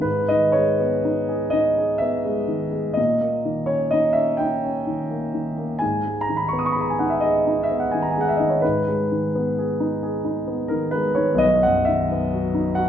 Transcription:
0.01 G#2 B4
0.28 D#3 D#5
0.52 G#3 C#5
0.80 B3
1.05 D#4
1.29 G#4
1.50 D#4 D#5
1.78 G#4
1.98 B3 E5
2.25 G#3
2.48 D#3
2.72 G#3
2.94 A#2 D#5
3.21 A#3
3.45 D#3
3.66 C#4 C#5
3.91 D#4 D#5
4.13 C#4 E5
4.37 D#4 G5
4.64 C#4
4.87 D#3
5.11 A#3
5.34 D#3
5.58 A#3
5.79 G#2 G#5
6.06 G#3
6.21 A#5
6.29 D#3
6.37 B5
6.49 C#6
6.53 B3
6.59 D#6
6.66 C#6
6.72 B5
6.76 G#4
6.81 A#5
6.90 G#5
6.99 D#4 F#5
7.10 E5
7.21 G#4 D#5
7.47 D#4
7.63 E5
7.71 B3
7.80 F#5
7.91 D#3 G#5
8.02 A#5
8.11 G#5
8.17 G#3 F#5
8.29 E5
8.37 D#3 D#5
8.49 C#5
8.62 G#2 B4
8.88 G#3
9.12 D#3
9.35 B3
9.59 G#4
9.80 D#4
10.03 G#4
10.25 D#4
10.47 B3
10.68 D#3 A#4
10.91 G#3 B4
11.15 D#3 C#5
11.34 B1 D#5
11.63 F#2 F#5
11.85 D#3 E5
12.12 B3
12.33 F#4
12.54 D#4
12.75 F#4 F#5

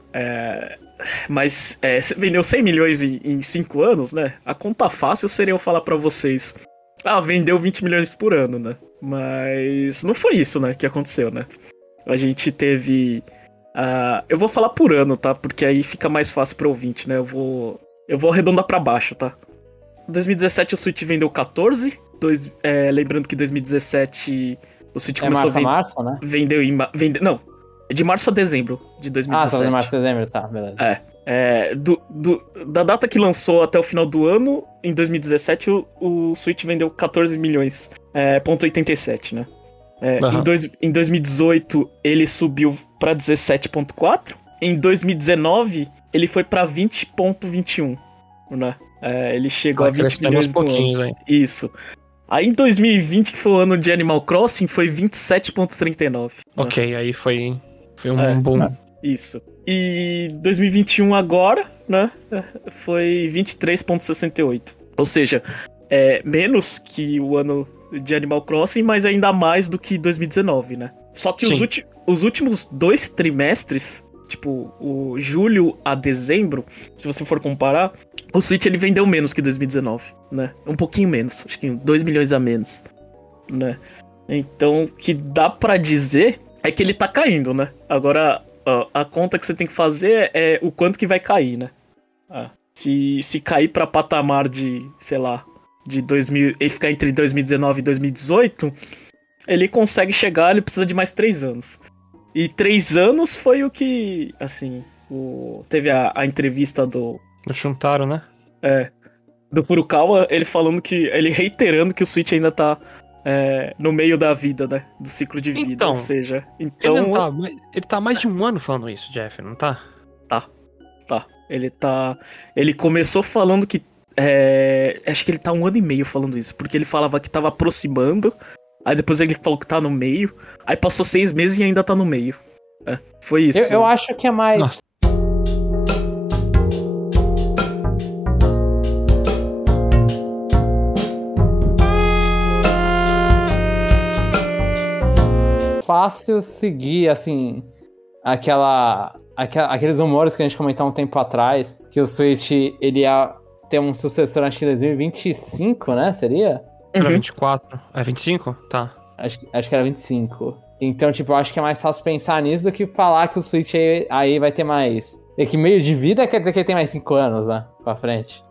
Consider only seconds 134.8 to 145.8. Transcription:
135.02 F1 F3 F4 G4 G#4, kick, closed hi-hat
135.07 D#5
135.46 closed hi-hat
135.70 F3 F4 G4 G#4 D#5
135.87 cross-stick, closed hi-hat
136.30 G#1, cross-stick, closed hi-hat
136.54 F2 F3 F4 G4 G#4, kick
136.58 A#4
136.71 closed hi-hat
137.12 F1 F3 F4 G4, kick, closed hi-hat
137.17 G#4 F5
137.37 closed hi-hat
137.57 G#1, cross-stick, closed hi-hat
137.84 G#1
137.99 closed hi-hat
138.26 B1
138.39 A#1 A#3 F4 G#4 C5, kick, closed hi-hat
138.44 D#5
138.84 closed hi-hat
139.07 A#3 F4 G#4 C5, kick, cross-stick
139.11 D5
139.25 cross-stick, closed hi-hat
139.66 A#1 A#3 F4 G#4 C5, kick, closed hi-hat
139.70 F5
139.92 A#2, kick
140.09 closed hi-hat
140.50 A#3 F4 G#4, kick, closed hi-hat
140.54 A#1 C5 F5
140.95 snare
141.36 F1 F3 F4 G4 G#4, mid tom
141.40 D#5
141.62 floor tom
141.78 F1 F3 F4 G#4 D#5 G5, kick, closed hi-hat
142.22 closed hi-hat
142.46 F3 F4 G4 G#4
142.50 C5
142.63 G#3 D#4 F4 G4, cross-stick, closed hi-hat
143.05 F3 F4 G4 G#4, closed hi-hat
143.09 D#5
143.30 kick
143.47 G1 D#4, closed hi-hat
143.88 kick, closed hi-hat
144.13 closed hi-hat
144.18 G#1
144.33 D4, cross-stick, closed hi-hat
144.59 G1
144.76 closed hi-hat
145.01 B1 C4
145.16 A#1 A#3 F4 G#4 C5, kick, closed hi-hat
145.20 D#5
145.60 C2, closed hi-hat

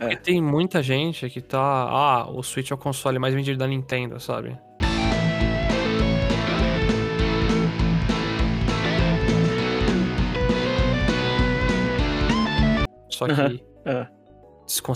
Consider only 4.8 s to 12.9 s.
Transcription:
4.81 A1 A2 E3 A3 A5, kick, crash
4.98 G5
5.05 kick
5.11 A1 A2 E3 A3 E5, snare, crash
5.25 A1
5.41 A1 A2 E3 A3, kick, crash
5.56 A1
5.63 kick
5.69 A1 A2 E3 A3 C5, snare, crash
5.85 A1 A4
5.99 A1 A2 E3 A3 C#5, kick, crash
6.22 kick
6.29 A1 A2 E3 A3, snare, crash
6.46 A1 G4 E5
6.58 A1 A2 E3 A3 E4 C5, kick, crash
6.75 A1 A4
6.82 kick
6.89 A1 A2 E3 A3, snare, crash
7.03 A1
7.18 A1 A2 E3 A3, kick, crash
7.42 kick
7.48 A1 A2 E3 A3, snare, crash
7.64 A1
7.78 A1 A2 E3 A3, kick, crash
7.93 A1
8.02 kick
8.09 A1 A2 E3 A3, snare, crash
8.24 A1
8.39 A1 A2 E3 A3, kick, crash
8.61 kick
8.68 A1 A2 E3 A3, snare, crash
8.84 A1 G4 E5
8.98 A1 A2 E3 A3 E4 C5, kick, crash
9.12 A1 A4
9.21 kick
9.28 A1 A2 E3 A3, snare, crash
9.43 B1, snare
9.58 B1 B2 F#3 B3, crash
9.81 kick
9.88 B1 B2 F#3 B3, snare, crash
10.04 B1
10.18 B1 B2 F#3 B3, kick, crash
10.34 B1 B4
10.41 kick
10.47 B1 B2 F#3 B3, snare, crash
10.63 B1 C5
10.76 B1 B2 F#3 B3, kick, crash
10.80 B2
10.94 D5
11.01 kick
11.07 B1 B2 F#3 B3 B4, snare, crash
11.23 B1
11.38 B1 B2 F#3 B3, kick, crash
11.55 B1
11.61 kick
11.68 B1 B2 F#3 B3, snare, crash
11.84 B1
11.98 D2 D3 A3 D4, kick, crash
12.21 kick
12.29 D2 D3 A3 D4 C6, snare, crash
12.44 D2 A5
12.58 D2 D3 A3 D4, kick, crash
12.63 E5
12.74 D2 D5
12.81 kick

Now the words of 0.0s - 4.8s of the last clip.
porque, tem muita gente que tá. Ah, o Switch é o console mais vendido da Nintendo, sabe?